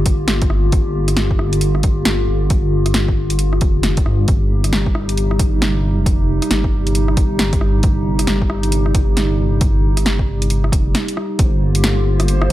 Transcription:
Already playing: G1 D3 A#3 F4 G4
0.06 kick, closed hi-hat
0.28 snare, closed hi-hat
0.42 kick, closed hi-hat
0.50 cross-stick
0.72 kick, closed hi-hat
1.08 cross-stick, closed hi-hat
1.17 G1, snare, closed hi-hat
1.31 kick
1.39 cross-stick
1.53 closed hi-hat
1.61 closed hi-hat
1.75 cross-stick
1.83 G1, kick, closed hi-hat
2.05 snare, closed hi-hat
2.28 G1
2.50 kick, closed hi-hat
2.86 cross-stick, closed hi-hat
2.94 G1, snare, closed hi-hat
3.08 kick
3.30 closed hi-hat
3.39 closed hi-hat
3.53 cross-stick
3.61 F1, kick, closed hi-hat
3.83 snare, closed hi-hat
3.97 kick, closed hi-hat
4.06 G2, cross-stick
4.28 G1 C3 G3 D#4 G4, kick, closed hi-hat
4.64 cross-stick, closed hi-hat
4.73 snare, closed hi-hat
4.86 kick
4.95 cross-stick
5.09 closed hi-hat
5.17 closed hi-hat
5.31 cross-stick
5.39 kick, closed hi-hat
5.62 snare, closed hi-hat
5.98 F1
6.06 kick, closed hi-hat
6.42 cross-stick, closed hi-hat
6.50 G1, snare, closed hi-hat
6.64 kick
6.87 closed hi-hat
6.95 closed hi-hat
7.08 cross-stick
7.17 kick, closed hi-hat
7.39 snare, closed hi-hat
7.53 kick, closed hi-hat
7.61 cross-stick
7.83 kick, closed hi-hat
8.19 cross-stick, closed hi-hat
8.27 G1, snare, closed hi-hat
8.42 kick
8.50 cross-stick
8.63 closed hi-hat
8.72 closed hi-hat
8.86 cross-stick
8.95 G1, kick, closed hi-hat
9.17 snare, closed hi-hat
9.39 G1
9.61 kick, closed hi-hat
9.97 cross-stick, closed hi-hat
10.06 G1, snare, closed hi-hat
10.19 kick
10.42 closed hi-hat
10.50 closed hi-hat
10.64 cross-stick
10.72 F1, kick, closed hi-hat
10.95 snare, closed hi-hat
11.08 closed hi-hat
11.17 cross-stick
11.39 G1 D3 A#3 F4 G4 C5, kick, closed hi-hat
11.75 closed hi-hat
11.84 snare, closed hi-hat
12.20 cross-stick, closed hi-hat
12.28 closed hi-hat
12.42 cross-stick

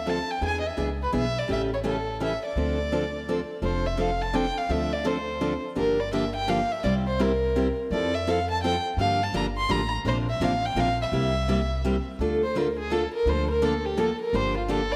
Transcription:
Already playing: D2 E5
0.06 D3 F3 C4 D4 A4 A5
0.31 G5
0.41 E2 E3 B3 D4 G#4
0.46 G#5
0.60 D#5
0.67 E5
0.77 C#2 E3 B3 D4 G#4
1.03 B4
1.12 B1 E3 B3 D4 G#4 E5
1.39 D5
1.48 A1 C#3 E3 A3 C#4 G4
1.52 E5
1.74 C#5
1.83 C#3 E3 A3 C#4 G4
1.88 A4
2.20 C#3 E3 A3 C#4 G4 E5
2.46 D5
2.56 D2 D3 F3 C4 D4 A4
2.92 D3 F3 C4 D4 A4
3.28 D3 F3 C4 D4 A4
3.62 F1 F3 C4 D4 A4 C5
3.87 E5
3.97 F3 C4 D4 A4 F5
4.22 A5
4.33 F3 C4 D4 A4 G5
4.58 F5
4.69 D2 D3 F3 C4 D4 A4 E5
4.93 D5
5.04 D3 F3 C4 D4 A4 C5
5.41 D3 F3 C4 D4 A4
5.75 G1 D3 F3 A#3 D4 G4 A#4
6.00 D5
6.13 D3 F3 A#3 D4 G4 E5
6.36 G5
6.47 D3 F3 A#3 D4 G4 F5
6.72 E5
6.83 C2 C3 G3 C4 E4 G4 D5
7.08 C5
7.19 C3 G3 C4 E4 G4 A#4
7.56 C3 G3 C4 E4 G4
7.91 F2 F3 C4 E4 A4 D5
8.15 E5
8.27 F3 C4 E4 A4 F5
8.51 A5
8.63 F3 C4 E4 A4 G5
8.97 G2 D3 F3 A#3 D4 G4 F5
9.23 A5
9.33 G1 D3 F3 A#3 D4 G4
9.37 A#5
9.58 C6
9.69 A1 D3 F3 A#3 D4 G4 A#5
10.05 A#1 C3 F3 A#3 D4 A#4 C5
10.30 E5
10.40 A1 C3 F3 A#3 D4 A#4 F5
10.66 G5
10.75 A#1 C3 F3 A#3 D4 A#4
10.80 F5
11.02 E5
11.12 C2 C3 G3 A#3 E4 G4
11.48 C3 G3 A#3 E4 G4
11.84 C3 G3 A#3 E4 G4
12.19 D2 D3 A3 D4 F4 A4
12.43 C5
12.55 D3 A3 D4 F4 A4 A#4
12.79 G#4
12.90 D3 A3 D4 F4 A4
13.14 A#4
13.26 D2 D3 F3 A#3 D4 A4 C5
13.51 A#4
13.62 D3 F3 A#3 D4 A4
13.85 G4
13.97 D3 F3 A#3 D4 A4
14.21 A#4
14.33 G1 D3 F3 A#3 D4 G4 C5
14.58 F4
14.68 D3 F3 A#3 D4 G4 A4
14.92 D5

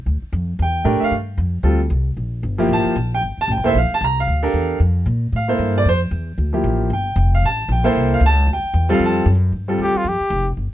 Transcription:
0.06 D2
0.22 muted upright bass stroke
0.33 F2
0.59 E2 G5
0.85 A2 A3 D4 G4 A#4
1.01 F5, muted upright bass stroke
1.11 G2
1.38 F2
1.63 D2 G3 C4 F4 A4
1.90 C2
2.17 A#1
2.43 G1
2.58 F3 A#3 E4 G4
2.69 A1
2.73 A5
2.86 muted upright bass stroke
2.96 A#1
3.15 G5
3.22 G1
3.37 A5, muted upright bass stroke
3.48 A1 G5
3.56 G1
3.64 F1 A#3 E4 A4 C5 E5
3.75 A#1 F5
3.91 A5, muted upright bass stroke
4.01 C2 A#5
4.20 F5
4.27 D2
4.43 D4 G4 A4 A#4
4.53 E2
4.80 F2
5.06 A#2
5.32 A2 F5
5.48 A#3 E4 A4 C5
5.59 G2
5.78 D5
5.85 F2 C5
6.11 E2
6.38 D2
6.53 F3 A#3 E4 G4
6.64 A1
6.90 G1 G5
7.16 F1
7.35 F5
7.42 A1 A5
7.68 A#1 G5
7.84 A#3 E4 A4 C5
7.95 C2
8.14 F5
8.21 C#2
8.26 A5
8.47 D2
8.53 G5
8.64 muted upright bass stroke
8.74 E2
8.89 G3 C4 F4 A4 F5
8.99 F2
9.06 A5
9.26 F#2
9.52 G2
9.68 G3 C4 F4 A4
9.78 D2 G4
9.94 F4, muted upright bass stroke
10.04 F2 G4
10.20 muted upright bass stroke
10.30 F1
10.57 G1

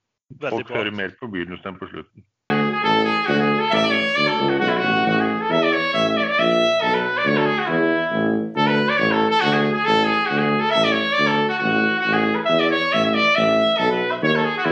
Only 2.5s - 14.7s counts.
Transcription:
Already playing: D2
2.50 G#4
2.72 G#4
2.84 A1 A4
3.04 G#4
3.26 D2 F#4
3.39 G#4
3.59 A4
3.71 A1 D5 E5
3.75 E5
3.83 D5
3.91 C#5
4.16 D2 D5
4.27 A4
4.39 C#2
4.49 F#4
4.59 B1 F#4
4.69 E4
4.77 F#4
4.84 A1
5.06 A1 F#4
5.20 G#4
5.41 A4
5.49 E2 E5
5.63 D5
5.73 C#5
5.93 A1 E5
6.09 E5
6.17 D5
6.23 C#5
6.29 D5
6.38 A#1 E5
6.81 B1 A4
6.94 B4
7.17 D5
7.25 D2 C#5
7.37 A4
7.45 G#4
7.58 F#4
7.67 E2 E4
8.12 A1
8.56 D2 A4
8.67 B4
8.89 D5
8.97 A1 C#5
9.12 A4
9.30 A4
9.41 D2 F#4
9.53 G#4
9.73 G#4
9.85 A1 A4
10.04 G#4
10.26 F#4
10.30 D2
10.38 G#4
10.60 A4
10.70 E5
10.75 A1
10.84 D5
10.92 C#5
11.13 D5
11.18 D2
11.27 A4
11.49 F#4
11.58 A1 F#4
11.99 F#4
12.06 A1
12.13 G#4
12.35 B4
12.45 E5
12.49 E2
12.60 D5
12.71 C#5
12.93 A1 E5
13.05 E5
13.14 D5
13.35 A1 E5
13.77 B1 A4
13.91 B4
14.11 E5
14.22 D#2 C#5
14.36 A4
14.45 G#4
14.58 F#4
14.65 E2 E4

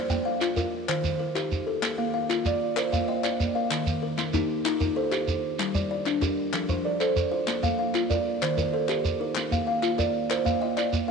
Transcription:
Already playing: A#3 C5
0.10 A#3 G5, clap, shekere
0.25 F5
0.41 F4, clap, shekere
0.56 F4 A#4, clap, shekere
0.88 D#3 C5, clap, shekere
1.04 D#3, shekere
1.19 A#4
1.35 D#4 G4 A#4, clap, shekere
1.52 D#3, shekere
1.67 A4 A#4
1.82 A#3, clap, shekere
1.98 A#3 F5
2.14 F5
2.29 F4, clap, shekere
2.45 F4 D5, clap, shekere
2.77 A#4 C5, clap, shekere
2.92 A#3 F5, shekere
3.08 D#5 G5
3.23 D5, clap, shekere
3.40 A#3, shekere
3.55 A#4 F5
3.71 D#3, clap, shekere
3.87 D#3, shekere
4.02 A#4
4.18 A#3, clap, shekere
4.33 A#3 D#4 G4, clap, shekere
4.65 D#4 F4, clap, shekere
4.80 D#3 A#4, shekere
4.96 A4 C5
5.12 G4, clap, shekere
5.28 D#3, shekere
5.59 G3, clap, shekere
5.74 G3 D5, shekere
5.91 D5
6.06 D4, clap, shekere
6.22 D4 G4 A#4, clap, shekere
6.53 F3 A4, clap, shekere
6.69 F3 C5, shekere
6.85 A#4 D5
7.00 A4 C5, clap, shekere
7.16 F3, shekere
7.31 F4 C5
7.47 A#3, clap, shekere
7.63 A#3 F5, clap, shekere
7.79 F5
7.94 F4, clap, shekere
8.10 F4 A#4 D5, shekere
8.42 D#3 C5, clap, shekere
8.57 D#3 A#4, shekere
8.73 A4 C5
8.88 G4 A#4, clap, shekere
9.04 D#3, shekere
9.20 D#4 A#4
9.35 A#3, clap, shekere
9.51 A#3 F5, shekere
9.67 F5
9.83 F4, clap, shekere
9.98 F4 A#4 D5, clap, shekere
10.30 A#4 C5, clap, shekere
10.45 A#3 F5, shekere
10.61 D#5 G5
10.77 D5 F5, clap, shekere
10.93 A#3, shekere

